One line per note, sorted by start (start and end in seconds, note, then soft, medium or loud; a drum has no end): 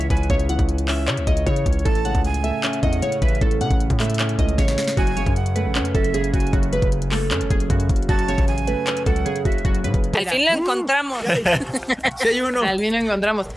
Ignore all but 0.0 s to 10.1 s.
0.00 0.30 C#3 loud
0.00 0.49 E3 medium
0.00 0.30 C#4 medium
0.00 0.49 C#5 loud
0.00 closed hi-hat medium
0.10 0.29 C#2 loud
0.10 0.25 B4 medium
0.10 0.29 G#5 medium
0.10 kick loud
0.10 closed hi-hat medium
0.17 closed hi-hat medium
0.23 closed hi-hat soft
0.30 0.58 C#2 loud
0.30 1.26 C#3 medium
0.30 0.45 C#5 medium
0.30 kick loud
0.30 closed hi-hat medium
0.40 closed hi-hat medium
0.49 1.45 E3 medium
0.49 0.64 F#5 medium
0.49 closed hi-hat medium
0.59 1.09 C#2 loud
0.59 kick loud
0.59 closed hi-hat medium
0.69 closed hi-hat medium
0.78 closed hi-hat medium
0.88 1.86 C#4 medium
0.88 1.25 E5 medium
0.88 clap loud
0.88 open hi-hat medium
1.08 1.19 C#3 loud
1.08 1.86 C#5 loud
1.08 clap loud
1.08 closed hi-hat medium
1.17 1.26 C#2 loud
1.17 closed hi-hat medium
1.27 1.46 C#2 loud
1.27 1.86 C#3 medium
1.27 1.42 D#5 medium
1.27 kick loud
1.27 closed hi-hat medium
1.37 closed hi-hat medium
1.46 1.65 C#3 loud
1.46 1.86 E3 medium
1.46 1.83 C#5 medium
1.46 kick loud
1.46 closed hi-hat medium
1.56 closed hi-hat medium
1.66 1.85 C#2 loud
1.66 kick loud
1.66 closed hi-hat medium
1.73 closed hi-hat soft
1.79 closed hi-hat soft
1.85 2.14 A1 loud
1.85 2.82 A2 loud
1.85 2.00 A4 medium
1.85 2.22 A5 loud
1.85 kick loud
1.85 closed hi-hat medium
1.95 closed hi-hat medium
2.05 3.01 C#3 medium
2.05 2.20 F#5 medium
2.05 closed hi-hat medium
2.15 2.52 C#2 loud
2.15 kick loud
2.15 closed hi-hat medium
2.25 2.80 G#5 medium
2.25 closed hi-hat medium
2.34 closed hi-hat medium
2.44 3.41 A3 medium
2.44 2.81 E5 medium
2.44 closed hi-hat medium
2.63 3.61 C#4 medium
2.63 clap loud
2.63 closed hi-hat medium
2.73 closed hi-hat medium
2.83 3.02 E2 loud
2.83 3.40 A2 medium
2.83 2.98 D#5 medium
2.83 3.20 F#5 medium
2.83 kick loud
2.83 closed hi-hat medium
2.93 closed hi-hat medium
3.02 3.59 C#3 medium
3.02 3.17 C#5 medium
3.02 closed hi-hat medium
3.12 closed hi-hat medium
3.22 3.41 A1 loud
3.22 3.37 B4 medium
3.22 3.41 E5 medium
3.22 kick loud
3.22 closed hi-hat medium
3.28 closed hi-hat medium
3.35 closed hi-hat soft
3.41 3.62 A1 loud
3.41 4.37 A2 medium
3.41 3.56 A4 medium
3.41 kick loud
3.41 closed hi-hat medium
3.51 closed hi-hat medium
3.61 4.57 C#3 medium
3.61 3.70 C#3 loud
3.61 3.76 F#5 medium
3.61 closed hi-hat medium
3.71 3.89 A1 loud
3.71 kick loud
3.71 closed hi-hat medium
3.80 closed hi-hat medium
3.90 4.37 A2 loud
3.90 kick loud
3.90 closed hi-hat medium
4.00 4.97 A3 medium
4.00 4.37 E5 medium
4.00 clap loud
4.00 closed hi-hat soft
4.00 open hi-hat medium
4.05 closed hi-hat medium
4.10 closed hi-hat medium
4.14 closed hi-hat medium
4.19 4.97 C#4 loud
4.19 clap loud
4.19 closed hi-hat medium
4.29 closed hi-hat medium
4.39 4.58 C#2 loud
4.39 4.97 A2 medium
4.39 4.54 D#5 medium
4.39 kick loud
4.39 closed hi-hat medium
4.49 closed hi-hat medium
4.58 4.77 A1 loud
4.58 4.97 C#3 medium
4.58 4.95 C#5 medium
4.58 kick loud
4.58 snare medium
4.58 closed hi-hat medium
4.68 snare medium
4.68 closed hi-hat medium
4.78 snare loud
4.78 closed hi-hat medium
4.84 snare medium
4.84 closed hi-hat medium
4.91 closed hi-hat medium
4.97 5.25 F#1 loud
4.97 5.93 F#2 medium
4.97 5.12 F#4 loud
4.97 5.34 G#5 loud
4.97 kick loud
4.97 closed hi-hat medium
5.07 closed hi-hat medium
5.17 6.12 C#3 medium
5.17 5.31 C#5 medium
5.17 closed hi-hat medium
5.26 5.67 F#2 loud
5.26 kick loud
5.26 closed hi-hat medium
5.36 5.91 F#5 medium
5.36 closed hi-hat medium
5.46 closed hi-hat medium
5.56 6.53 A3 medium
5.56 5.92 B4 medium
5.56 closed hi-hat medium
5.65 5.82 A1 loud
5.75 6.73 C#4 loud
5.75 clap loud
5.75 closed hi-hat medium
5.80 5.94 F#2 loud
5.85 closed hi-hat medium
5.95 6.32 F#1 loud
5.95 6.51 F#2 medium
5.95 6.09 A4 medium
5.95 6.31 E5 medium
5.95 kick loud
5.95 closed hi-hat medium
6.04 closed hi-hat medium
6.14 6.71 C#3 medium
6.14 6.29 G#4 medium
6.14 closed hi-hat medium
6.24 closed hi-hat medium
6.34 6.52 F#1 loud
6.34 6.48 F#4 medium
6.34 6.52 G#5 medium
6.34 kick medium
6.34 closed hi-hat medium
6.40 closed hi-hat medium
6.47 closed hi-hat soft
6.53 6.81 F#1 loud
6.53 7.49 F#2 medium
6.53 6.68 F#4 medium
6.53 kick loud
6.53 closed hi-hat medium
6.63 closed hi-hat medium
6.73 7.69 C#3 medium
6.73 6.87 B4 medium
6.73 closed hi-hat medium
6.82 7.33 F#1 loud
6.82 kick loud
6.82 closed hi-hat medium
6.92 closed hi-hat medium
7.02 closed hi-hat medium
7.11 8.09 A3 medium
7.11 7.48 A4 medium
7.11 clap loud
7.11 open hi-hat medium
7.31 7.42 F#2 loud
7.31 8.28 C#4 medium
7.31 clap loud
7.31 closed hi-hat medium
7.41 7.50 F#1 loud
7.41 closed hi-hat medium
7.50 7.69 F#1 loud
7.50 8.07 F#2 medium
7.50 7.65 G#4 medium
7.50 kick loud
7.50 closed hi-hat medium
7.60 closed hi-hat medium
7.70 7.89 F#2 loud
7.70 8.27 C#3 medium
7.70 8.07 F#4 medium
7.70 kick loud
7.70 closed hi-hat medium
7.80 closed hi-hat medium
7.89 8.08 F#1 loud
7.89 kick loud
7.89 closed hi-hat medium
7.96 closed hi-hat soft
8.03 closed hi-hat soft
8.09 8.37 F#1 loud
8.09 9.05 F#2 loud
8.09 8.24 F#4 loud
8.09 8.46 A5 loud
8.09 kick loud
8.09 closed hi-hat medium
8.19 closed hi-hat medium
8.28 9.24 C#3 medium
8.28 8.43 C#5 medium
8.28 closed hi-hat medium
8.38 8.76 A1 loud
8.38 kick loud
8.38 closed hi-hat medium
8.48 9.03 G#5 medium
8.48 closed hi-hat medium
8.58 closed hi-hat medium
8.67 9.65 A3 medium
8.67 9.04 B4 medium
8.67 closed hi-hat medium
8.87 9.84 C#4 loud
8.87 clap loud
8.87 closed hi-hat medium
8.97 closed hi-hat medium
9.06 9.25 C#2 loud
9.06 9.63 F#2 medium
9.06 9.21 A4 medium
9.06 9.43 F#5 medium
9.06 kick loud
9.06 closed hi-hat medium
9.16 closed hi-hat medium
9.26 9.83 C#3 medium
9.26 9.40 G#4 medium
9.26 closed hi-hat medium
9.36 closed hi-hat medium
9.45 9.64 F#1 loud
9.45 9.60 F#4 medium
9.45 9.64 E5 medium
9.45 kick medium
9.45 closed hi-hat medium
9.52 closed hi-hat medium
9.58 closed hi-hat soft
9.65 9.86 F#1 loud
9.65 10.14 F#2 medium
9.65 9.80 F#4 loud
9.65 kick loud
9.65 closed hi-hat medium
9.75 closed hi-hat medium
9.84 9.94 A2 loud
9.84 10.14 C#3 medium
9.84 9.99 B4 medium
9.84 closed hi-hat medium
9.94 10.13 F#1 loud
9.94 kick loud
9.94 closed hi-hat medium
10.04 closed hi-hat medium